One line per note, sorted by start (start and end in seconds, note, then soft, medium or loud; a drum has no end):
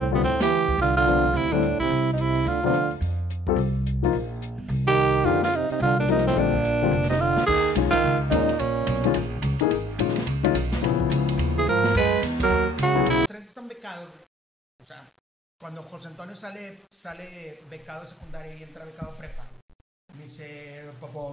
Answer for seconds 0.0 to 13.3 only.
0.00 0.20 C2 medium
0.11 0.23 G2 medium
0.11 0.22 D3 medium
0.11 0.22 G3 medium
0.11 0.23 B3 medium
0.11 0.22 C4 medium
0.11 0.22 F4 medium
0.22 0.65 D2 medium
0.22 0.40 A2 medium
0.22 0.40 C4 medium
0.22 open hi-hat soft
0.40 0.77 E3 medium
0.40 0.77 G4 medium
0.40 snare medium
0.40 ride medium
0.68 0.78 D2 medium
0.68 kick soft
0.78 1.32 C2 medium
0.78 0.95 D3 medium
0.78 0.96 F4 medium
0.78 open hi-hat soft
0.97 1.37 D3 medium
0.97 1.38 F4 medium
1.07 1.22 C3 medium
1.07 1.22 F3 medium
1.07 1.23 B3 medium
1.07 1.23 D4 medium
1.07 closed hi-hat soft
1.24 open hi-hat soft
1.34 1.76 D2 medium
1.34 1.54 C3 medium
1.34 1.54 E4 medium
1.34 open hi-hat soft
1.52 1.80 A2 medium
1.52 1.62 D3 medium
1.52 1.62 G3 medium
1.52 1.62 C4 medium
1.52 1.79 D4 medium
1.52 1.63 E4 medium
1.63 closed hi-hat soft
1.79 2.11 C3 medium
1.79 2.11 E4 medium
1.79 muted upright bass stroke soft
1.79 kick soft
1.89 2.43 C2 medium
1.89 open hi-hat soft
2.13 2.20 B2 soft
2.13 2.22 D#4 medium
2.18 2.48 C3 medium
2.18 2.49 E4 medium
2.18 closed hi-hat soft
2.35 open hi-hat soft
2.45 2.99 D2 medium
2.45 2.63 D3 medium
2.45 2.64 F4 medium
2.45 open hi-hat soft
2.63 2.73 C3 medium
2.63 2.89 D3 medium
2.63 2.73 F3 medium
2.63 2.74 B3 medium
2.63 2.74 D4 medium
2.63 2.90 F4 medium
2.74 closed hi-hat soft
2.91 open hi-hat soft
3.01 3.54 F2 medium
3.01 open hi-hat soft
3.30 closed hi-hat soft
3.47 3.57 G3 medium
3.47 3.57 C4 medium
3.47 3.57 F4 medium
3.47 3.57 A4 medium
3.47 kick soft
3.56 4.10 C2 medium
3.56 open hi-hat soft
3.86 closed hi-hat soft
4.03 4.12 F3 medium
4.03 4.13 A#3 medium
4.03 4.13 D#4 soft
4.03 4.13 F4 medium
4.03 open hi-hat soft
4.13 4.55 A#1 medium
4.13 open hi-hat soft
4.42 closed hi-hat soft
4.58 4.68 G1 medium
4.68 5.22 C2 medium
4.68 open hi-hat soft
4.87 5.29 D#3 medium
4.87 5.26 G4 loud
4.97 closed hi-hat soft
5.15 open hi-hat soft
5.24 5.66 F2 medium
5.24 5.42 D3 medium
5.24 5.40 F3 medium
5.24 5.40 A#3 medium
5.24 5.40 D#4 medium
5.24 5.42 F4 medium
5.24 5.41 G4 medium
5.24 open hi-hat soft
5.43 5.56 D3 medium
5.43 5.57 F4 medium
5.43 snare soft
5.53 5.69 C3 medium
5.53 5.71 D#4 medium
5.53 closed hi-hat soft
5.69 5.79 C3 medium
5.69 5.81 D#4 medium
5.69 muted upright bass stroke soft
5.69 open hi-hat soft
5.80 6.33 C2 medium
5.80 5.97 D3 medium
5.80 5.97 F4 medium
5.80 open hi-hat soft
5.98 6.08 A#2 medium
5.98 6.09 D4 medium
6.09 6.25 C3 medium
6.09 6.36 F3 medium
6.09 6.37 A#3 medium
6.09 6.37 D#4 medium
6.09 6.26 D#4 medium
6.09 6.37 A#4 medium
6.09 closed hi-hat soft
6.18 snare soft
6.25 6.39 A2 medium
6.25 6.40 C4 medium
6.25 snare soft
6.36 6.89 A#1 medium
6.36 7.09 A#2 medium
6.36 6.52 D3 medium
6.36 6.52 G3 medium
6.36 6.52 C4 medium
6.36 7.09 D4 medium
6.36 6.52 F4 medium
6.36 open hi-hat soft
6.54 kick soft
6.65 closed hi-hat soft
6.82 6.91 D3 medium
6.82 6.92 G3 medium
6.82 6.92 C4 medium
6.82 6.92 F4 medium
6.91 7.33 F1 medium
6.91 open hi-hat soft
7.02 snare soft
7.09 7.21 C3 medium
7.09 7.22 D#4 medium
7.09 snare soft
7.19 7.46 D3 medium
7.19 7.46 F4 medium
7.36 7.47 E2 medium
7.36 snare medium
7.46 7.75 D#2 medium
7.46 7.73 D#3 medium
7.46 7.73 G#4 medium
7.46 kick medium
7.46 crash medium
7.75 7.91 B1 medium
7.75 7.91 D#3 medium
7.75 7.91 G#3 medium
7.75 7.92 C#4 medium
7.75 7.92 F4 medium
7.75 hi-hat pedal medium
7.75 ride medium
7.91 8.18 D#3 medium
7.91 8.18 F4 medium
7.91 muted upright bass stroke soft
7.91 kick medium
7.91 ride medium
8.04 8.30 C#2 medium
8.29 8.58 D#2 medium
8.29 8.57 A#2 medium
8.29 8.47 D#3 medium
8.29 8.47 G#3 medium
8.29 8.47 C#4 medium
8.29 8.61 D#4 medium
8.29 8.47 D#4 medium
8.29 hi-hat pedal medium
8.29 ride medium
8.49 ride soft
8.57 8.86 A#1 medium
8.57 9.14 A#2 medium
8.57 9.15 C#4 medium
8.57 ride medium
8.87 9.14 B1 medium
8.87 hi-hat pedal medium
8.87 ride medium
9.04 9.14 D#3 medium
9.04 9.14 G#3 medium
9.04 9.15 C#4 medium
9.04 9.15 F4 medium
9.04 ride soft
9.14 9.41 A#1 medium
9.14 ride medium
9.42 9.58 C#2 medium
9.42 hi-hat pedal medium
9.42 ride medium
9.59 9.70 E3 medium
9.59 9.70 A#3 medium
9.59 9.70 D#4 medium
9.59 9.71 G#4 medium
9.59 ride soft
9.70 9.98 G#1 medium
9.70 ride medium
9.99 10.25 A#1 loud
9.99 10.14 D#3 medium
9.99 10.14 G#3 medium
9.99 10.15 C#4 soft
9.99 10.15 F4 medium
9.99 hi-hat pedal soft
9.99 ride medium
10.08 snare soft
10.16 snare soft
10.16 ride soft
10.26 10.53 C#2 medium
10.26 ride medium
10.43 10.53 D#3 medium
10.43 10.54 G#3 medium
10.43 10.54 C#4 medium
10.43 10.54 F4 medium
10.43 ride soft
10.54 10.80 B1 medium
10.54 hi-hat pedal medium
10.54 ride medium
10.72 snare soft
10.72 ride soft
10.81 11.09 A#1 medium
10.81 11.60 C#3 medium
10.81 11.60 F3 medium
10.81 11.60 B3 medium
10.81 11.61 E4 medium
10.81 ride medium
11.00 kick medium
11.10 11.37 C#2 medium
11.10 hi-hat pedal medium
11.10 ride medium
11.29 ride soft
11.37 11.65 D#2 medium
11.37 ride medium
11.57 11.66 E3 medium
11.57 11.67 G#4 medium
11.66 11.93 G#2 medium
11.66 11.93 F3 medium
11.66 11.94 A#4 medium
11.66 hi-hat pedal medium
11.84 snare medium
11.95 12.21 F#2 medium
11.95 12.22 G#3 medium
11.95 12.22 B4 medium
11.95 kick medium
11.95 crash medium
12.22 12.49 E2 medium
12.22 hi-hat pedal medium
12.22 ride medium
12.40 12.67 F#3 medium
12.40 12.67 A#4 medium
12.40 kick medium
12.40 ride medium
12.49 12.77 D#2 medium
12.78 13.05 C#2 medium
12.78 13.06 C#3 medium
12.78 hi-hat pedal medium
12.78 ride medium
12.83 13.06 F#4 medium
12.95 13.26 F#3 medium
12.95 13.26 B3 medium
12.95 13.26 E4 medium
12.95 13.26 G#4 medium
13.06 13.26 B1 medium
13.06 13.26 C#3 medium
13.06 ride medium
13.10 13.26 E4 medium